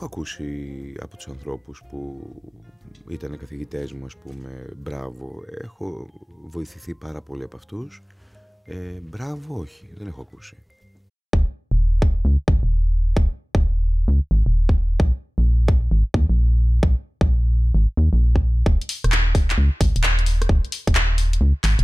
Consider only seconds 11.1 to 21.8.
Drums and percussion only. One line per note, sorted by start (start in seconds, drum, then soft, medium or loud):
11.33 kick loud
12.02 kick medium
12.48 kick loud
13.17 kick loud
13.55 kick loud
14.69 kick medium
15.00 kick loud
15.68 kick loud
16.14 kick loud
16.83 kick loud
17.21 kick loud
18.36 kick medium
18.66 kick loud
18.81 closed hi-hat soft
18.89 open hi-hat loud
19.04 cross-stick soft
19.04 closed hi-hat medium
19.12 clap loud
19.35 kick loud
19.35 open hi-hat medium
19.50 clap medium
19.50 closed hi-hat medium
19.81 kick loud
19.81 open hi-hat loud
19.96 closed hi-hat medium
20.04 clap loud
20.19 closed hi-hat soft
20.26 open hi-hat medium
20.42 cross-stick medium
20.42 closed hi-hat medium
20.49 kick loud
20.65 closed hi-hat soft
20.72 open hi-hat loud
20.87 kick loud
20.87 closed hi-hat medium
20.95 clap loud
21.18 open hi-hat medium
21.33 closed hi-hat medium
21.64 clap medium
21.64 open hi-hat loud
21.79 closed hi-hat medium